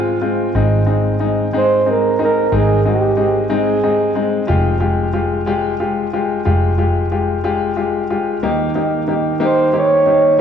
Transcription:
Already playing: G#1 G#3 C4 F4
0.21 G#3 C4 F4
0.55 G#1 G#3 C4 D#4
0.86 G#3 C4 D#4
1.19 G#3 C4 D#4
1.53 G#3 C4 D#4
1.58 C5
1.86 G#3 C4 D#4
1.90 A#4
2.19 G#3 C4 D#4
2.24 A#4
2.52 G#1 G#3 C4 D#4 G#4
2.85 G#3 C4 D#4 G4
3.17 G#3 C4 D#4
3.49 G#3 C4 D#4
3.54 G#4
3.83 G#3 C4 D#4
4.15 G#3 C4 D#4
4.47 F1 G#3 F4 G4
4.80 G#3 F4 G4
5.13 G#3 F4 G4
5.46 G#3 F4 G4
5.80 G#3 F4 G4
6.13 G#3 F4 G4
6.45 F1 G#3 F4 G4
6.78 G#3 F4 G4
7.11 G#3 F4 G4
7.44 G#3 F4 G4
7.76 G#3 F4 G4
8.10 G#3 F4 G4
8.43 D#2 D#3 A#3 D#4 G4
8.75 A#3 D#4 G4
9.08 A#3 D#4 G4
9.40 A#3 D#4 G4
9.45 C5
9.73 A#3 D#4 G4
9.78 C#5
10.06 A#3 D#4 G4

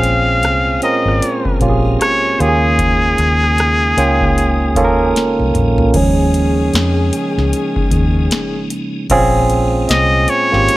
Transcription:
Already playing: A#1 A#2 G#3 A#3 C4 C#4 F4 G#4 F5
0.03 closed hi-hat
0.43 C2, cross-stick, closed hi-hat
0.82 C4 C#4 F4 A#4 D#5, closed hi-hat
1.05 G#1, cross-stick
1.22 closed hi-hat
1.45 kick
1.60 A#1 A#3 C#4 F4 G4, kick, closed hi-hat
1.69 G#4
2.01 C#5, cross-stick, closed hi-hat
2.38 D#2 C#3 G#3 A#3 C#4 D#4 F4 G4 G#4, closed hi-hat
2.48 G#4
2.79 kick, closed hi-hat
3.18 D#2, cross-stick, closed hi-hat
3.44 cross-stick
3.58 cross-stick, closed hi-hat
3.97 C#2 A#3 C#4 F4 G5, closed hi-hat
4.21 kick, cross-stick
4.38 closed hi-hat
4.75 D#2 A#3 C#4 F4 A4, kick, closed hi-hat
4.84 A#4
5.16 snare, closed hi-hat
5.39 C2, high tom
5.54 A#1, closed hi-hat, mid tom
5.78 floor tom
5.94 D#2 C#3 D#3 F3 G#3 A#3 C#4 D#4 G#4, kick, closed hi-hat, crash
6.34 closed hi-hat
6.74 F2, snare, closed hi-hat
7.13 closed hi-hat
7.38 C#2, snare
7.53 closed hi-hat
7.76 kick
7.91 D#2, kick, closed hi-hat
8.31 snare, closed hi-hat
8.70 closed hi-hat
9.10 A#1 A#2 G#3 A#3 C4 C#4 F4 G#4, kick, closed hi-hat, crash
9.50 closed hi-hat
9.89 C2 D#5, snare, closed hi-hat
10.28 C#5, closed hi-hat
10.52 G#1 A#3 C#4 F4 G4, snare
10.69 closed hi-hat

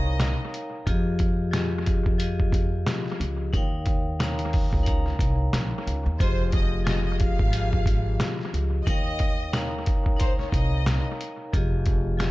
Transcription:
Already playing: C2 D#4 A#4 C#5 D#5 F5 G5 A#5
0.20 snare, closed hi-hat
0.54 closed hi-hat
0.86 F2 F3 F4 G4 G#4 D#5, kick, closed hi-hat
1.19 kick, closed hi-hat
1.51 F3 F4 G4 G#4 D#5, snare, closed hi-hat
1.86 kick, closed hi-hat
2.06 F2, kick
2.18 F3 F4 G4 G#4 D#5, closed hi-hat
2.40 kick
2.52 F2, kick, closed hi-hat
2.87 snare, closed hi-hat
3.06 snare
3.20 C#2, closed hi-hat
3.53 D#2 D#4 A#4 C#5 F5 G5, kick, closed hi-hat
3.86 kick, closed hi-hat
4.19 D#4 A#4 C#5 F5 A#5, snare, closed hi-hat
4.39 closed hi-hat
4.53 kick, open hi-hat
4.73 C#2, kick
4.83 D#4 A#4 C#5 F5 A#5, closed hi-hat
4.88 kick
5.06 snare
5.19 C2, kick, closed hi-hat
5.53 A#1, snare, closed hi-hat
5.87 C#2, closed hi-hat
6.06 D#2
6.19 F1 F3 F4 G4 G#4 C5 D#5, kick, closed hi-hat
6.52 D#5, kick, closed hi-hat
6.84 F3 F4 G4 G#4 D#5, snare, closed hi-hat
7.06 D#5
7.20 F5, kick, closed hi-hat
7.39 G#1, kick
7.51 F3 F4 G4 G#4 D#5, closed hi-hat
7.73 kick
7.86 G#1, kick, closed hi-hat
8.20 snare, closed hi-hat
8.39 snare
8.54 C#2, closed hi-hat
8.85 D#2 D#4 A#4 C#5 D#5 F5, kick, closed hi-hat
8.90 G5
9.19 kick, closed hi-hat
9.53 D#4 A#4 C#5 F5 A#5, snare, closed hi-hat
9.86 kick, closed hi-hat
10.06 C#2, kick
10.16 D#4 A#4 C5 C#5 F5 A#5, closed hi-hat
10.21 kick
10.39 C#5, snare
10.52 C2 D#5, kick, closed hi-hat
10.86 snare, closed hi-hat
11.21 closed hi-hat
11.52 F1 F3 F4 G4 G#4 D#5, kick, closed hi-hat
11.86 kick, closed hi-hat
12.17 F3 F4 G4 G#4 D#5, snare, closed hi-hat

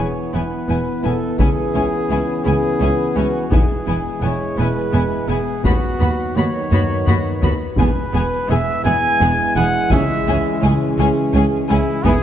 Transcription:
Already playing: E3 B3 B4 C#5
0.33 E1 E2 B3 E4 B4 G#5
0.68 E1 E2 B3 E4 G#5
1.03 E1 E2 B3 E4 A4 G#5
1.38 C#2 C#4 E4 G#4 G#5, taiko
1.74 C#2 C#4 E4 G#5
2.10 C#2 C#4 E4 G#5
2.45 C#2 C#4 E4 G#4 G#5
2.80 C#2 C#4 E4 G#5
3.16 C#2 C#4 E4 F#4 G#5
3.51 E1 E2 E3 G#3 B3 E4 G#4 G#5, taiko
3.87 E1 E2 B3 E4 G#5
4.21 E1 E2 B3 E4 C#5 G#5
4.57 E1 E2 B3 E4 B4 G#5
4.93 E1 E2 B3 E4 G#5
5.28 E1 E2 B3 E4 G#4 G#5
5.64 D#2 D#3 F#3 B3 F#4 B4 B5, taiko
6.00 D#2 B3 F#4 B5
6.35 D#2 B3 F#4 C#5 B5
6.71 D#2 B3 F#4 B5, taiko low-mid
7.07 D#2 B3 F#4 B5, taiko low-mid
7.42 D#2 B3 F#4 B5, taiko low
7.78 E1 E2 E3 G#3 B3 G#4 B4 G#5, taiko
8.14 E1 E2 B3 G#4 G#5
8.49 E1 E2 B3 G#4 E5 G#5
8.85 E1 E2 B3 G#4 G#5
9.20 E1 E2 B3 G#4 G#5
9.56 E1 E2 B3 G#4 F#5 G#5
9.90 C#2 C#4 G#4 E5 G#5, taiko
10.28 C#2 C#4 G#4 G#5
10.63 C#2 C#4 G#4 G#5, taiko mid
10.98 C#2 C#4 G#4 G#5
11.34 C#2 C#4 G#4 G#5
11.69 C#2 C#4 E4 G#4 G#5
12.04 E1 E2 E3 G#3 B3 E4 G#4 B4 G#5, taiko

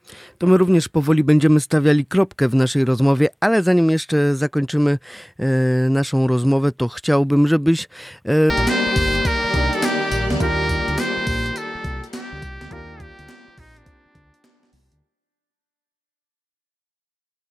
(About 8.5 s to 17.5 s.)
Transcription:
Already playing: D#3 G3 A#3 D4 D#4 G4 A#4 D5
8.57 A#1, closed hi-hat
8.67 C5, snare, clap, closed hi-hat, tambourine
8.86 muted fingered electric bass stroke
8.96 G1, kick, open hi-hat, tambourine
9.15 closed hi-hat
9.25 A#4, kick, closed hi-hat, tambourine
9.44 muted fingered electric bass stroke
9.54 C2 A#3 D4 D#4 G4, kick, closed hi-hat
9.73 A4, closed hi-hat
9.82 G4, snare, clap, closed hi-hat, tambourine
10.11 A#1, closed hi-hat, tambourine
10.30 D2, snare, closed hi-hat
10.40 D#2 A#3 D4 F4 G4 A#4, kick, closed hi-hat, tambourine
10.69 kick, closed hi-hat, tambourine
10.88 D2, closed hi-hat
10.98 C5, snare, clap, closed hi-hat, tambourine
11.17 muted fingered electric bass stroke
11.27 A#1, kick, open hi-hat, tambourine
11.46 closed hi-hat
11.56 A4, closed hi-hat, tambourine
11.75 muted fingered electric bass stroke
11.84 C2, kick, closed hi-hat
12.04 closed hi-hat
12.13 G4, snare, clap, closed hi-hat, tambourine
12.32 D2
12.42 C2, kick, closed hi-hat, tambourine
12.61 D2, snare, closed hi-hat
12.71 D#2 A#3 C4 D4 F4 G4 A#4, kick, closed hi-hat
13.00 G4, kick, closed hi-hat
13.19 D2, closed hi-hat
13.29 snare, clap, closed hi-hat
13.48 muted fingered electric bass stroke
13.58 A#1 D#4, kick, open hi-hat
13.76 D4, closed hi-hat
13.86 kick, closed hi-hat
14.06 muted fingered electric bass stroke
14.15 D2, kick, closed hi-hat
14.34 closed hi-hat
14.44 snare, clap, closed hi-hat
14.63 snare
14.73 C2, open hi-hat
14.92 D2, closed hi-hat

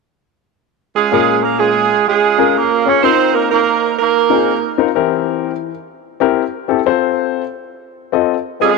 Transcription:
0.95 G#3 C#4 F4 G#4
1.12 A#2 G#3 C#4 F4 G#4 A#4
1.43 A#3 A#4
1.59 G#3 C#4 F4 G#4
2.08 G#3 C#4 F4 G#4
2.38 C#4 F4 G#4 A#4
2.56 A#3 A#4
2.86 C#4 F4 G#4 C#5
3.03 C4 D#4 F4 A#4 C5
3.34 A#3 A#4
3.51 A#3 D#4 A#4
3.99 A#3 D#4 A#4
4.30 C4 D#4 F4 G#4
4.78 C4 D#4 F4 A#4
4.95 E3 C4 E4 G4 A#4
6.20 C4 E4 G4 A#4
6.68 C4 E4 G4 A4
6.86 C4 F4 A4 C5
8.12 C4 F4 A4 D#5
8.60 G#3 C4 C#4 F4 G#4 A4 D#5

